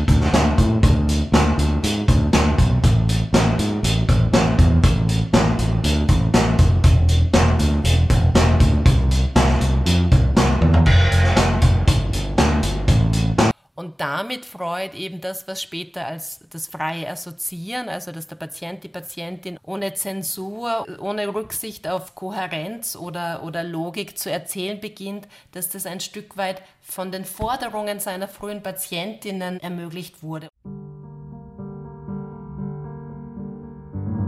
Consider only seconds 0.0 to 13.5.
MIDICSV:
0, 0, Header, 1, 3, 480
1, 0, Start_track
1, 0, Tempo, 502513
1, 790, Time_signature, 4, 2, 24, 8
1, 12906, End_track
2, 0, Start_track
2, 0, Title_t, "Fingered electric bass"
2, 0, Program_c, 0, 33
2, 79, Note_on_c, 0, 38, 90
2, 256, Note_off_c, 0, 38, 0
2, 314, Note_on_c, 0, 38, 80
2, 492, Note_off_c, 0, 38, 0
2, 555, Note_on_c, 0, 45, 78
2, 733, Note_off_c, 0, 45, 0
2, 793, Note_on_c, 0, 38, 88
2, 1151, Note_off_c, 0, 38, 0
2, 1262, Note_on_c, 0, 38, 85
2, 1444, Note_off_c, 0, 38, 0
2, 1506, Note_on_c, 0, 38, 79
2, 1686, Note_off_c, 0, 38, 0
2, 1751, Note_on_c, 0, 44, 78
2, 1929, Note_off_c, 0, 44, 0
2, 1988, Note_on_c, 0, 38, 85
2, 2167, Note_off_c, 0, 38, 0
2, 2235, Note_on_c, 0, 38, 83
2, 2411, Note_off_c, 0, 38, 0
2, 2469, Note_on_c, 0, 35, 79
2, 2647, Note_off_c, 0, 35, 0
2, 2711, Note_on_c, 0, 33, 85
2, 3068, Note_off_c, 0, 33, 0
2, 3178, Note_on_c, 0, 33, 78
2, 3360, Note_off_c, 0, 33, 0
2, 3425, Note_on_c, 0, 44, 77
2, 3604, Note_off_c, 0, 44, 0
2, 3658, Note_on_c, 0, 33, 85
2, 3840, Note_off_c, 0, 33, 0
2, 3905, Note_on_c, 0, 33, 81
2, 4084, Note_off_c, 0, 33, 0
2, 4134, Note_on_c, 0, 33, 80
2, 4317, Note_off_c, 0, 33, 0
2, 4379, Note_on_c, 0, 40, 78
2, 4560, Note_off_c, 0, 40, 0
2, 4618, Note_on_c, 0, 33, 84
2, 4979, Note_off_c, 0, 33, 0
2, 5092, Note_on_c, 0, 33, 81
2, 5275, Note_off_c, 0, 33, 0
2, 5337, Note_on_c, 0, 33, 88
2, 5519, Note_off_c, 0, 33, 0
2, 5575, Note_on_c, 0, 38, 86
2, 5758, Note_off_c, 0, 38, 0
2, 5815, Note_on_c, 0, 33, 88
2, 5998, Note_off_c, 0, 33, 0
2, 6057, Note_on_c, 0, 33, 79
2, 6239, Note_off_c, 0, 33, 0
2, 6292, Note_on_c, 0, 29, 83
2, 6475, Note_off_c, 0, 29, 0
2, 6531, Note_on_c, 0, 28, 83
2, 6895, Note_off_c, 0, 28, 0
2, 7007, Note_on_c, 0, 28, 85
2, 7193, Note_off_c, 0, 28, 0
2, 7252, Note_on_c, 0, 38, 84
2, 7436, Note_off_c, 0, 38, 0
2, 7488, Note_on_c, 0, 28, 83
2, 7674, Note_off_c, 0, 28, 0
2, 7738, Note_on_c, 0, 28, 88
2, 7920, Note_off_c, 0, 28, 0
2, 7970, Note_on_c, 0, 28, 83
2, 8155, Note_off_c, 0, 28, 0
2, 8214, Note_on_c, 0, 38, 81
2, 8398, Note_off_c, 0, 38, 0
2, 8458, Note_on_c, 0, 36, 84
2, 8820, Note_off_c, 0, 36, 0
2, 8935, Note_on_c, 0, 36, 84
2, 9118, Note_off_c, 0, 36, 0
2, 9175, Note_on_c, 0, 36, 80
2, 9358, Note_off_c, 0, 36, 0
2, 9416, Note_on_c, 0, 41, 83
2, 9599, Note_off_c, 0, 41, 0
2, 9663, Note_on_c, 0, 36, 85
2, 9844, Note_off_c, 0, 36, 0
2, 9886, Note_on_c, 0, 36, 74
2, 10074, Note_off_c, 0, 36, 0
2, 10135, Note_on_c, 0, 40, 79
2, 10319, Note_off_c, 0, 40, 0
2, 10382, Note_on_c, 0, 29, 87
2, 10580, Note_off_c, 0, 29, 0
2, 10617, Note_on_c, 0, 29, 73
2, 10817, Note_off_c, 0, 29, 0
2, 10855, Note_on_c, 0, 29, 87
2, 11056, Note_off_c, 0, 29, 0
2, 11102, Note_on_c, 0, 29, 82
2, 11300, Note_off_c, 0, 29, 0
2, 11341, Note_on_c, 0, 31, 82
2, 11540, Note_off_c, 0, 31, 0
2, 11587, Note_on_c, 0, 31, 84
2, 11784, Note_off_c, 0, 31, 0
2, 11828, Note_on_c, 0, 38, 82
2, 12025, Note_off_c, 0, 38, 0
2, 12066, Note_on_c, 0, 31, 86
2, 12264, Note_off_c, 0, 31, 0
2, 12304, Note_on_c, 0, 33, 86
2, 12699, Note_off_c, 0, 33, 0
2, 12782, Note_on_c, 0, 45, 85
2, 12906, Note_off_c, 0, 45, 0
2, 12906, End_track
3, 0, Start_track
3, 0, Title_t, "Drums"
3, 77, Note_on_c, 9, 36, 73
3, 79, Note_on_c, 9, 42, 52
3, 172, Note_off_c, 9, 36, 0
3, 174, Note_off_c, 9, 42, 0
3, 197, Note_on_c, 9, 38, 32
3, 292, Note_off_c, 9, 38, 0
3, 321, Note_on_c, 9, 38, 96
3, 321, Note_on_c, 9, 42, 74
3, 416, Note_off_c, 9, 38, 0
3, 416, Note_off_c, 9, 42, 0
3, 556, Note_on_c, 9, 36, 80
3, 556, Note_on_c, 9, 42, 54
3, 651, Note_off_c, 9, 42, 0
3, 652, Note_off_c, 9, 36, 0
3, 793, Note_on_c, 9, 42, 69
3, 795, Note_on_c, 9, 36, 102
3, 889, Note_off_c, 9, 42, 0
3, 890, Note_off_c, 9, 36, 0
3, 1038, Note_on_c, 9, 42, 54
3, 1134, Note_off_c, 9, 42, 0
3, 1275, Note_on_c, 9, 38, 102
3, 1275, Note_on_c, 9, 42, 74
3, 1371, Note_off_c, 9, 38, 0
3, 1371, Note_off_c, 9, 42, 0
3, 1516, Note_on_c, 9, 42, 54
3, 1612, Note_off_c, 9, 42, 0
3, 1753, Note_on_c, 9, 42, 83
3, 1848, Note_off_c, 9, 42, 0
3, 1989, Note_on_c, 9, 36, 80
3, 1990, Note_on_c, 9, 42, 54
3, 2085, Note_off_c, 9, 36, 0
3, 2085, Note_off_c, 9, 42, 0
3, 2225, Note_on_c, 9, 38, 93
3, 2225, Note_on_c, 9, 42, 77
3, 2321, Note_off_c, 9, 38, 0
3, 2321, Note_off_c, 9, 42, 0
3, 2469, Note_on_c, 9, 36, 79
3, 2470, Note_on_c, 9, 42, 57
3, 2564, Note_off_c, 9, 36, 0
3, 2566, Note_off_c, 9, 42, 0
3, 2710, Note_on_c, 9, 36, 90
3, 2710, Note_on_c, 9, 42, 79
3, 2805, Note_off_c, 9, 36, 0
3, 2805, Note_off_c, 9, 42, 0
3, 2950, Note_on_c, 9, 42, 61
3, 3046, Note_off_c, 9, 42, 0
3, 3190, Note_on_c, 9, 38, 98
3, 3190, Note_on_c, 9, 42, 82
3, 3285, Note_off_c, 9, 38, 0
3, 3285, Note_off_c, 9, 42, 0
3, 3428, Note_on_c, 9, 42, 59
3, 3523, Note_off_c, 9, 42, 0
3, 3668, Note_on_c, 9, 42, 82
3, 3764, Note_off_c, 9, 42, 0
3, 3904, Note_on_c, 9, 36, 81
3, 3905, Note_on_c, 9, 42, 57
3, 4000, Note_off_c, 9, 36, 0
3, 4000, Note_off_c, 9, 42, 0
3, 4140, Note_on_c, 9, 38, 97
3, 4140, Note_on_c, 9, 42, 76
3, 4235, Note_off_c, 9, 38, 0
3, 4235, Note_off_c, 9, 42, 0
3, 4382, Note_on_c, 9, 36, 82
3, 4382, Note_on_c, 9, 42, 55
3, 4477, Note_off_c, 9, 36, 0
3, 4477, Note_off_c, 9, 42, 0
3, 4617, Note_on_c, 9, 42, 73
3, 4620, Note_on_c, 9, 36, 101
3, 4712, Note_off_c, 9, 42, 0
3, 4716, Note_off_c, 9, 36, 0
3, 4860, Note_on_c, 9, 42, 51
3, 4955, Note_off_c, 9, 42, 0
3, 5097, Note_on_c, 9, 38, 111
3, 5097, Note_on_c, 9, 42, 75
3, 5192, Note_off_c, 9, 38, 0
3, 5192, Note_off_c, 9, 42, 0
3, 5337, Note_on_c, 9, 42, 55
3, 5432, Note_off_c, 9, 42, 0
3, 5578, Note_on_c, 9, 42, 74
3, 5674, Note_off_c, 9, 42, 0
3, 5812, Note_on_c, 9, 42, 55
3, 5816, Note_on_c, 9, 36, 77
3, 5908, Note_off_c, 9, 42, 0
3, 5912, Note_off_c, 9, 36, 0
3, 6054, Note_on_c, 9, 38, 97
3, 6054, Note_on_c, 9, 42, 78
3, 6149, Note_off_c, 9, 38, 0
3, 6149, Note_off_c, 9, 42, 0
3, 6290, Note_on_c, 9, 42, 60
3, 6295, Note_on_c, 9, 36, 82
3, 6385, Note_off_c, 9, 42, 0
3, 6390, Note_off_c, 9, 36, 0
3, 6530, Note_on_c, 9, 42, 75
3, 6535, Note_on_c, 9, 36, 94
3, 6625, Note_off_c, 9, 42, 0
3, 6630, Note_off_c, 9, 36, 0
3, 6767, Note_on_c, 9, 42, 62
3, 6863, Note_off_c, 9, 42, 0
3, 7006, Note_on_c, 9, 38, 105
3, 7006, Note_on_c, 9, 42, 84
3, 7102, Note_off_c, 9, 38, 0
3, 7102, Note_off_c, 9, 42, 0
3, 7251, Note_on_c, 9, 42, 62
3, 7347, Note_off_c, 9, 42, 0
3, 7494, Note_on_c, 9, 42, 86
3, 7590, Note_off_c, 9, 42, 0
3, 7735, Note_on_c, 9, 42, 59
3, 7737, Note_on_c, 9, 36, 81
3, 7830, Note_off_c, 9, 42, 0
3, 7833, Note_off_c, 9, 36, 0
3, 7977, Note_on_c, 9, 38, 102
3, 7977, Note_on_c, 9, 42, 85
3, 8073, Note_off_c, 9, 38, 0
3, 8073, Note_off_c, 9, 42, 0
3, 8215, Note_on_c, 9, 42, 60
3, 8218, Note_on_c, 9, 36, 81
3, 8311, Note_off_c, 9, 42, 0
3, 8313, Note_off_c, 9, 36, 0
3, 8458, Note_on_c, 9, 42, 77
3, 8460, Note_on_c, 9, 36, 103
3, 8554, Note_off_c, 9, 42, 0
3, 8556, Note_off_c, 9, 36, 0
3, 8701, Note_on_c, 9, 42, 54
3, 8796, Note_off_c, 9, 42, 0
3, 8938, Note_on_c, 9, 38, 102
3, 8938, Note_on_c, 9, 42, 78
3, 9034, Note_off_c, 9, 38, 0
3, 9034, Note_off_c, 9, 42, 0
3, 9057, Note_on_c, 9, 38, 31
3, 9152, Note_off_c, 9, 38, 0
3, 9179, Note_on_c, 9, 42, 55
3, 9274, Note_off_c, 9, 42, 0
3, 9420, Note_on_c, 9, 42, 80
3, 9515, Note_off_c, 9, 42, 0
3, 9662, Note_on_c, 9, 42, 52
3, 9665, Note_on_c, 9, 36, 81
3, 9757, Note_off_c, 9, 42, 0
3, 9761, Note_off_c, 9, 36, 0
3, 9901, Note_on_c, 9, 38, 107
3, 9901, Note_on_c, 9, 42, 77
3, 9997, Note_off_c, 9, 38, 0
3, 9997, Note_off_c, 9, 42, 0
3, 10141, Note_on_c, 9, 48, 59
3, 10236, Note_off_c, 9, 48, 0
3, 10256, Note_on_c, 9, 43, 74
3, 10351, Note_off_c, 9, 43, 0
3, 10372, Note_on_c, 9, 49, 99
3, 10382, Note_on_c, 9, 36, 94
3, 10467, Note_off_c, 9, 49, 0
3, 10477, Note_off_c, 9, 36, 0
3, 10619, Note_on_c, 9, 42, 65
3, 10715, Note_off_c, 9, 42, 0
3, 10735, Note_on_c, 9, 38, 29
3, 10831, Note_off_c, 9, 38, 0
3, 10857, Note_on_c, 9, 38, 102
3, 10857, Note_on_c, 9, 42, 87
3, 10952, Note_off_c, 9, 38, 0
3, 10952, Note_off_c, 9, 42, 0
3, 11095, Note_on_c, 9, 42, 65
3, 11102, Note_on_c, 9, 36, 76
3, 11191, Note_off_c, 9, 42, 0
3, 11198, Note_off_c, 9, 36, 0
3, 11343, Note_on_c, 9, 42, 91
3, 11344, Note_on_c, 9, 36, 103
3, 11438, Note_off_c, 9, 42, 0
3, 11440, Note_off_c, 9, 36, 0
3, 11588, Note_on_c, 9, 42, 62
3, 11683, Note_off_c, 9, 42, 0
3, 11826, Note_on_c, 9, 38, 95
3, 11826, Note_on_c, 9, 42, 84
3, 11921, Note_off_c, 9, 38, 0
3, 11921, Note_off_c, 9, 42, 0
3, 12062, Note_on_c, 9, 42, 64
3, 12157, Note_off_c, 9, 42, 0
3, 12301, Note_on_c, 9, 42, 80
3, 12303, Note_on_c, 9, 36, 100
3, 12397, Note_off_c, 9, 42, 0
3, 12398, Note_off_c, 9, 36, 0
3, 12541, Note_on_c, 9, 42, 59
3, 12637, Note_off_c, 9, 42, 0
3, 12784, Note_on_c, 9, 38, 105
3, 12784, Note_on_c, 9, 42, 79
3, 12880, Note_off_c, 9, 38, 0
3, 12880, Note_off_c, 9, 42, 0
3, 12906, End_track
0, 0, End_of_file